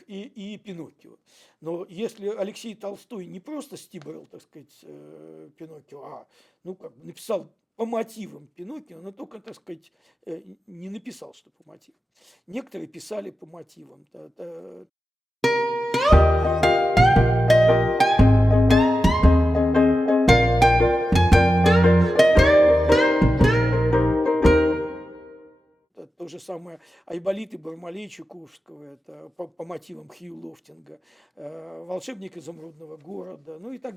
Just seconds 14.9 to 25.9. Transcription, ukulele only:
16.12 F4 G4 A#4 D#5
16.44 F4 G4 D#5
16.62 F4 G4 A#4 D#5
17.15 F4 G4 A#4 D#5
17.48 F4 G4 D#5
17.68 F4 G4 A#4 D#5
18.00 F4 G4 D#5
18.18 C4 G#4 C5 D#5
18.51 C4 G#4 D#5
18.70 C4 G#4 C5 D#5
19.23 C4 G#4 C5 D#5
19.55 C4 G#4 D#5
19.74 C4 G#4 C5 D#5
20.08 C4 G#4 D#5
20.28 F4 A#4 C5 D5
20.61 F4 A#4 D5
20.79 F4 A#4 C5 D5
21.32 F4 A#4 C5 D5
21.64 F4 A#4 D5
21.83 F4 A#4 C5 D5
22.15 F4 A#4 D5
22.35 D#4 G4 A#4 C5
22.68 D#4 A#4 C5
22.88 D#4 G4 A#4 C5
23.39 D#4 G4 A#4 C5
23.72 D#4 A#4 C5
23.92 D#4 G4 A#4 C5
24.25 D#4 A#4 C5
24.42 D#4 G4 A#4 C5

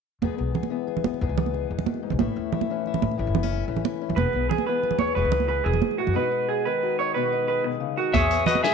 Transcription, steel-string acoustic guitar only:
0.23 E2 G#3 B3 G#4
0.38 B3
0.55 G#4
0.70 E3 B3
0.87 G#4
1.06 B3
1.22 E2 G#3 B3 G#4
1.39 B3
1.54 G#4
1.71 E2
1.86 F#2
2.03 G#2
2.19 A2 A3 C#4 E4
2.36 C#4
2.53 E4
2.70 E3 C#4
2.87 E4
3.03 C#4
3.17 A2 A3 C#4 E4
3.35 B3
3.43 C#4
3.51 E4
3.67 E3 C#4
3.84 E4
4.01 C#4
4.18 E2 G#3 B3 G#4
4.36 B3
4.52 G#4
4.68 E3 B3
4.85 G#4
5.01 B3
5.16 E2 G#3 B3 G#4
5.32 muted steel-string acoustic guitar stroke
5.48 G#4
5.65 F#2
5.82 G#2
5.98 A2
6.14 B2 G#3 D#4 F#4
6.31 D#4
6.49 F#4
6.66 D#3 D#4
6.83 F#4
6.99 D#4
7.15 B2 G#3 D#4 F#4
7.32 D#4
7.48 G#4
7.64 B2
7.80 C#3
7.97 D#3
8.13 E2
8.31 B3
8.48 G#4
8.62 E3

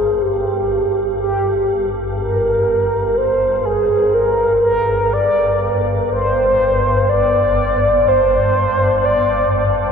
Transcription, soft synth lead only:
Already playing: G#4
0.22 G4
1.19 G4
2.19 A#4
3.17 C5
3.65 G#4
4.14 A#4
4.63 A#4
5.13 D5
6.11 C5
7.09 D5
8.08 C5
9.05 D5

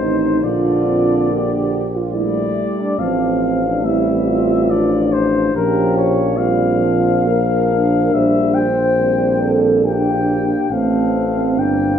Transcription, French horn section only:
0.00 D#4
0.44 F4
1.32 G4
1.95 F4
2.14 E4
2.79 D4
2.98 C4
3.65 D4
3.84 E4
4.28 F4
5.54 G4
6.38 F4
7.28 A#4
8.15 C5
9.41 A4
9.85 G4
10.71 C4

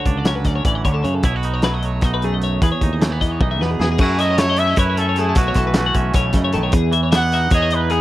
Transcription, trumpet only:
3.80 G#4
3.99 F#4
4.19 D#5
4.38 C#5
4.59 E5
4.79 B4
4.97 A4
5.20 G#4
5.36 F#4
5.77 F#4
7.16 F#5
7.54 D#5
7.74 B4
7.91 G#4

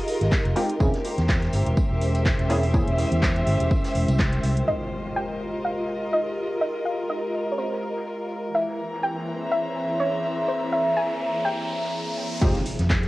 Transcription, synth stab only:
0.56 G#3 C4 D#4 F4 G4
0.80 A#3 C4 C#4 E4 G#4
2.49 A#3 C4 C#4 E4 G#4
2.74 A#3 C4 C#4 E4 G#4
12.41 G#3 C4 D#4 F4 G4

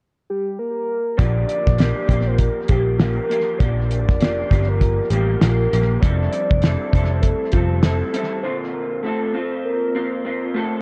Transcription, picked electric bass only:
1.19 A#1
1.67 A#1
2.09 A#1
2.70 A#1
3.60 A#1
4.09 F1
4.51 G1
5.10 A1
5.42 A#1
5.73 A#1
6.03 F1
6.51 F1
6.93 F1
7.53 F1

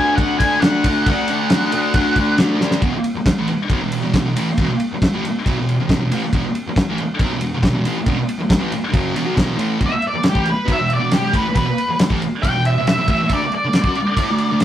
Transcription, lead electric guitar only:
Already playing: G#5
0.16 F#5
0.39 G#5
0.61 F#5
1.08 F#5
9.86 E5
10.07 D5
10.29 G4
10.50 B4
10.72 E5
10.94 D5
11.14 G4
11.36 B4
11.55 B4
12.42 G5
12.66 E5
12.88 E5
13.11 E5
13.33 D5
13.55 D5

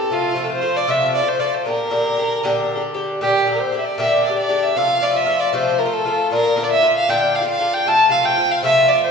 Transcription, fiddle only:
Already playing: A4
0.13 F4
0.44 A4
0.51 C5
0.76 D5
0.90 E5
1.15 D5
1.28 C5
1.40 D5
1.54 C5
1.66 A#4
3.22 G4
3.53 A#4
3.60 C5
3.78 E5
3.85 D5
3.99 E5
4.23 D5
4.37 D5
4.63 E5
4.77 F5
5.03 D5
5.16 E5
5.39 D5
5.54 C5
5.79 A#4
5.93 A4
6.31 A#4
6.63 D5
6.71 E5
6.96 F5
7.09 G5
7.35 F5
7.50 F5
7.73 G5
7.88 A5
8.11 F5
8.25 G5
8.51 F5
8.64 E5
8.89 D5
9.03 C5

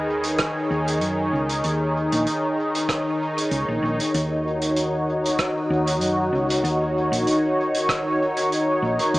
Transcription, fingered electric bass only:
Already playing: D#2
0.71 D#2
1.02 F#2
1.33 C#2
1.64 D#2
2.13 A#1
3.51 C#2
3.68 A#1
3.82 A#1
4.14 D#2
5.70 D#2
6.01 F#2
6.32 C#2
6.64 D#2
7.12 A#1
8.82 A#1
9.14 D#2

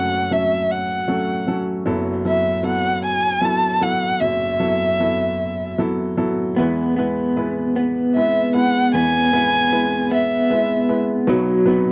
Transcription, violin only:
Already playing: F#5
0.32 E5
0.71 F#5
2.28 E5
2.66 F#5
3.05 G#5
3.44 A5
3.83 F#5
4.21 E5
8.16 E5
8.56 F#5
8.95 G#5
10.14 E5

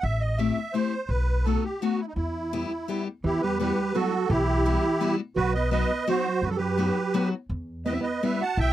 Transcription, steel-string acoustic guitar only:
0.38 A3 C4 E4 G4
0.74 A3 C4 E4 G4
1.45 A3 B3 D#4 F#4
1.82 A3 B3 D#4 F#4
2.53 G3 B3 E4 G4
2.88 G3 B3 E4 G4
3.59 G3 B3 E4 F#4
3.94 G3 B3 E4 F#4
4.66 G3 B3 E4 F#4
5.01 G3 B3 E4 F#4
5.71 F#3 B3 D#4 F#4
6.07 F#3 B3 D#4 F#4
6.78 F#3 B3 D#4 F#4
7.14 F#3 B3 D#4 F#4
7.86 G3 B3 E4 G4
8.23 G3 B3 E4 G4

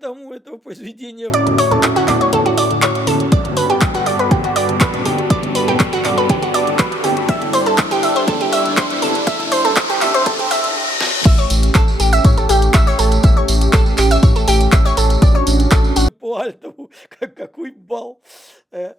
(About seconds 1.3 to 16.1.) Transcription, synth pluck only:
1.34 D5
1.58 C#5
1.71 A4
1.96 F#4
2.08 D5
2.21 C#5
2.33 A4
2.46 F#4
2.58 D5
2.82 C#5
3.07 A4
3.32 D5
3.57 B4
3.70 G4
3.95 F#4
4.06 D5
4.19 B4
4.31 G4
4.44 F#4
4.56 D5
4.81 B4
5.05 G4
5.30 D5
5.55 B4
5.68 G4
5.93 F#4
6.05 D5
6.18 B4
6.29 G4
6.42 F#4
6.54 D5
6.79 B4
7.04 G4
7.29 E5
7.53 C5
7.66 A4
7.91 G4
8.03 E5
8.16 C5
8.28 A4
8.41 G4
8.53 E5
8.77 C5
9.02 A4
9.27 E5
9.52 C5
9.65 A4
9.90 G4
10.01 E5
10.14 C5
10.26 A4
10.39 G4
10.51 E5
11.25 E5
11.38 C#5
11.75 A4
12.00 G4
12.13 E5
12.25 C#5
12.38 A4
12.49 G4
12.74 E5
12.87 C#5
12.99 A4
13.24 E5
13.37 C#5
13.73 A4
13.98 G4
14.11 E5
14.23 C#5
14.36 A4
14.48 G4
14.72 E5
14.85 C#5
14.97 A4
15.22 D5
15.35 C#5
15.72 A4
15.96 F#4

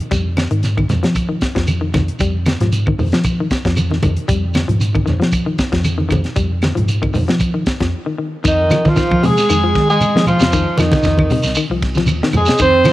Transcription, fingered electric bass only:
0.12 F2
0.51 G#2
0.90 F2
1.04 F3
1.42 muted fingered electric bass stroke
1.56 F2
1.95 F2
2.21 F2
2.60 G#2
2.98 F2
3.12 F3
3.51 muted fingered electric bass stroke
3.65 F2
4.03 F2
4.29 F2
4.68 G#2
5.07 F2
5.20 F3
5.59 muted fingered electric bass stroke
5.73 F2
6.11 F2
6.37 F2
6.76 G#2
7.14 F2
7.29 F3
7.67 muted fingered electric bass stroke
7.81 F2
8.45 F2
8.86 D#3
8.98 muted fingered electric bass stroke
9.12 F3
9.50 F2
9.76 D#3
10.15 F3
10.40 F2
10.78 F2
11.05 F2
11.44 C2
11.70 C2
12.07 D#2
12.22 muted fingered electric bass stroke
12.34 F2
12.60 F2

